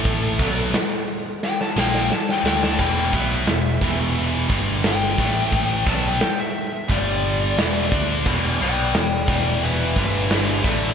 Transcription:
<<
  \new Staff \with { instrumentName = "Lead electric guitar" } { \time 4/4 \key e \minor \tempo 4 = 88 a'4 r4 g''16 a''16 g''16 g''16 a''16 g''16 g''16 a''16 | g''8 e''2 r8 g''4~ | g''8 a''16 g''8 e''8. d''2 | r8 <d'' g''>8 <d'' g''>8 <d'' g''>8 <b' e''>8 <b' e''>8 <b' e''>8 <a' d''>8 | }
  \new Staff \with { instrumentName = "Distorted electric guitar" } { \clef bass \time 4/4 \key e \minor <a, e a>8 <b, fis b>8 r4. <ais, f ais>8 r8 <d a d'>8 | <e, b, e>8 <b, fis b>8 <e, b,>8 <e, b, e>4 <g, d g>4 <a, e a>8~ | <a, e a>8 <b, fis b>8 r4 <g, d g>4 <e, b, e>8 <d a d'>8 | <e, b, e>8 <b, fis b>8 <e, b,>8 <e, b, e>4 <g, d g>4 <a, e a>8 | }
  \new Staff \with { instrumentName = "Overdriven electric guitar" } { \clef bass \time 4/4 \key e \minor <a, e a>8 <b, fis b>8 r4. <ais, f ais>8 r8 <d a d'>8 | <e, b, e>8 <b, fis b>8 <e, b,>8 <e, b, e>4 <g, d g>4 <a, e a>8~ | <a, e a>8 <b, fis b>8 r4 <g, d g>4 <e, b, e>8 <d a d'>8 | <e, b, e>8 <b, fis b>8 <e, b,>8 <e, b, e>4 <g, d g>4 <a, e a>8 | }
  \new Staff \with { instrumentName = "Picked electric bass" } { \clef bass \time 4/4 \key e \minor a,,8 b,,8 r4. ais,,8 r8 d,8 | e,,8 b,,8 e,,8 e,,4 g,,4 a,,8~ | a,,8 b,,8 r4 g,,4 e,,8 d,8 | e,,8 b,,8 e,,8 e,,4 g,,4 a,,8 | }
  \new DrumStaff \with { instrumentName = "Drums" } \drummode { \time 4/4 <hho bd>8 <hho bd>8 <hho sn>8 hho8 sn16 sn16 sn16 sn16 sn16 sn16 sn16 sn16 | <cymc bd>16 sn16 <hho bd>8 <hho sn>8 <hho bd>8 hho8 <hho bd>8 <hho sn>8 <hho bd>8 | <hho bd>8 <hho bd>8 <hho sn>8 hho8 <hho bd>8 hho8 <hho sn>8 <hho bd>8 | <cymc bd>8 hho8 <hho sn>8 <hho bd>8 hho8 <hho bd>8 <hho sn>8 <hho bd>8 | }
>>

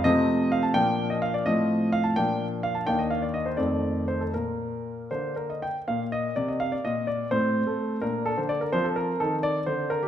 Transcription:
<<
  \new Staff \with { instrumentName = "Grand piano" } { \time 6/8 \key bes \major \tempo 4. = 84 << { ees''4 f''16 a''16 g''8. ees''16 f''16 d''16 | ees''4 f''16 a''16 g''4 f''16 a''16 | g''16 ees''16 f''16 d''16 ees''16 c''16 d''4 c''16 a'16 | bes'4. c''8 bes'16 ees''16 g''8 |
f''8 ees''8 d''16 ees''16 f''16 d''16 ees''8 d''8 | c''4. bes'8 a'16 c''16 d''16 bes'16 | c''16 a'16 bes'8 a'8 d''8 c''8 bes'16 g'16 | } \\ { r2. | r2. | r2. | r2. |
bes2. | c'4. d'4. | c'2. | } >> }
  \new Staff \with { instrumentName = "Grand piano" } { \clef bass \time 6/8 \key bes \major <c f a c'>4. <bes, f bes d'>4. | <a, f c' f'>4. <bes, f bes d'>4. | <ees, ees bes d'>4. <f, ees a c'>4. | bes,4. <d bes d'>4. |
bes,4 c4 bes,4 | a,8. a8. bes,8. d8. | f4 ees4 d4 | }
>>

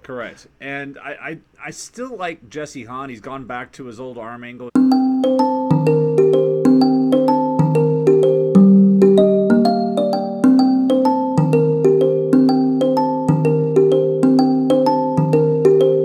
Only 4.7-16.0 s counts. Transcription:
\new Staff \with { instrumentName = "Kalimba" } { \time 12/8 \key c \dorian \tempo 4. = 127 << { r8 g''4. a''4. bes'4. c''4~ | c''8 g''4. a''4. bes'4. c''4~ | c''8 r4. ees''4. f''4. g''4~ | g''8 g''4. a''4. bes'4. c''4~ |
c''8 g''4. a''4. bes'4. c''4~ | c''8 g''4. a''4. bes'4. c''4 | } \\ { c'4 r8 c''4 r8 ees4 r8 g'4 r8 | c'4 r8 c''4 r8 ees4 r8 g'4 r8 | g4 r8 g'4 r8 bes4 r8 d''4 r8 | c'4 r8 c''4 r8 ees4 r8 g'4 r8 |
c'4 r8 c''4 r8 ees4 r8 g'4 r8 | c'4 r8 c''4 r8 ees4 r8 g'4 r8 | } >> }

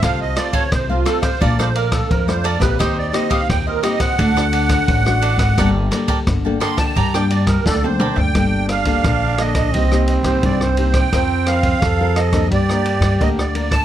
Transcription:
<<
  \new Staff \with { instrumentName = "Accordion" } { \time 4/4 \key g \minor \tempo 4 = 86 << { r1 | r1 | r2. d''16 c''8 g''16~ | g''8 f''4 ees''4 ees''16 c''16 d''16 c''8 g''16~ |
g''8 f''4 ees''8 d''4 ees''16 d''8 a''16 | } \\ { f''16 ees''16 d''16 cis''16 c''16 f'16 a'16 c''16 d''16 c''16 bes'16 a'16 bes'16 c''16 d''16 b'16 | c''16 d''16 ees''16 f''16 g''16 bes'16 ees''16 fis''2~ fis''16~ | fis''16 r4 r16 c'''16 a''16 bes''16 g''16 d''16 bes'16 a'8 r8 | r1 |
r1 | } >> }
  \new Staff \with { instrumentName = "Cavaquinho" } { \time 4/4 \key g \minor <f' a' c'' f''>8 <f' a' c'' f''>16 <f' a' c'' f''>16 r16 <a' c'' f''>16 <f' a' c'' f''>16 <a' c'' f''>16 <a' d'' f'' bes''>16 <a' d'' f'' bes''>16 <d'' f'' bes''>8. <d'' f'' bes''>16 <a' d'' f'' bes''>16 <d'' f'' bes''>16 | <ees' g' c'' ees''>8 <ees' g' c'' ees''>16 <ees' g' c'' ees''>16 r16 <g' c'' ees''>16 <ees' g' c'' ees''>16 <g' c'' ees''>16 <d' a' d'' fis''>16 <d' a' d'' fis''>16 <d' a' d'' fis''>8. <a' d'' fis''>16 <d' a' d'' fis''>16 <a' fis''>16 | <bes' d'' g'' a''>8 <bes' d'' g'' a''>16 <bes' d'' g'' a''>16 r16 <d'' g'' a''>16 <bes' d'' g'' a''>16 <d'' g'' a''>16 <bes' d'' g'' a''>16 <bes' d'' g'' a''>16 <bes' d'' g'' a''>8. <d'' g'' a''>16 <bes' d'' g'' a''>16 <d'' g'' a''>16 | r1 |
r1 | }
  \new Staff \with { instrumentName = "Trombone" } { \time 4/4 \key g \minor r1 | r1 | r1 | d'2 c'2 |
c'4 a'4 g'4. r8 | }
  \new Staff \with { instrumentName = "Nylon-string guitar" } { \time 4/4 \key g \minor << { <a c' f'>16 r16 <a c' f'>8 r16 <a c' f'>16 <a c' f'>16 r16 <a d' f'>16 <a d' f'>4 <a d' f'>8 <bes c' g'>16~ | <bes c' g'>8 <bes c' g'>4 <bes c' g'>8 <a d' fis'>16 <a d' fis'>4 <a d' fis'>8. | <bes d' a'>8 <bes d' a'>8. <bes d' a'>16 <bes d' a'>8 r16 <bes d'>4 <bes d' a'>8. | <bes d' a'>8. <bes d' a'>8. <bes a'>8 <bes ees' g'>16 <bes ees' g'>8 <bes ees' g'>8. <bes ees' g'>8 |
<c' f' bes'>8 <c' f' bes'>8 r16 <c' f' bes'>8 <bes d' bes'>8 <bes d' bes'>8. <bes d' bes'>16 r16 <bes d' bes'>8 | } \\ { c4 c4 bes,4 f,4 | ees4 bes,4 d4 a,4 | g4 d4 g4 d4 | g4 d4 c4 g,4 |
f4 c4 g4 d4 | } >> }
  \new Staff \with { instrumentName = "Upright bass" } { \clef bass \time 4/4 \key g \minor c,8 r8 c,8 r8 bes,,4 f,8. bes,,16 | ees,8 r8 ees,8 r8 d,4 a,,8. aes,,16 | g,,8 r8 g,,8 r8 g,4 d,8. d,16 | g,,4 bes,,4 c,8. c,16 c,4 |
f,4 f,4 g,8. g,16 d,4 | }
  \new DrumStaff \with { instrumentName = "Drums" } \drummode { \time 4/4 <bd cymr ss>8 <cymr ss>16 <bd cymr>16 <bd cymr ss>8 <cymr ss>16 <bd cymr ss>16 <bd cymr>16 ss16 cymr16 <bd cymr ss>16 <bd cymr>16 ss16 cymr16 <bd cymr ss>16 | <bd cymr ss>8 <cymr ss>16 <bd cymr>16 <bd cymr ss>8 <cymr ss>16 <bd cymr ss>16 <bd cymr>16 ss16 cymr16 <bd cymr ss>16 <bd cymr>16 ss16 cymr16 <bd cymr ss>16 | <bd cymr ss>8 <cymr ss>16 <bd cymr>16 <bd cymr ss>8 <cymr ss>16 <bd cymr ss>16 <bd cymr>16 ss16 cymr16 <bd cymr ss>16 <bd sn>16 tommh16 toml16 tomfh16 | <bd cymr ss>8 <cymr ss>16 <bd cymr>16 <bd cymr ss>8 <cymr ss>16 <bd cymr ss>16 <bd cymr>16 ss16 cymr16 <bd cymr ss>16 <bd cymr>16 ss16 cymr16 <bd cymr ss>16 |
<bd cymr ss>8 <cymr ss>16 <bd cymr>16 <bd cymr ss>8 <cymr ss>16 <bd cymr ss>16 <bd cymr>16 ss16 cymr16 <bd cymr ss>16 <bd cymr>16 ss16 cymr16 <bd cymr ss>16 | }
>>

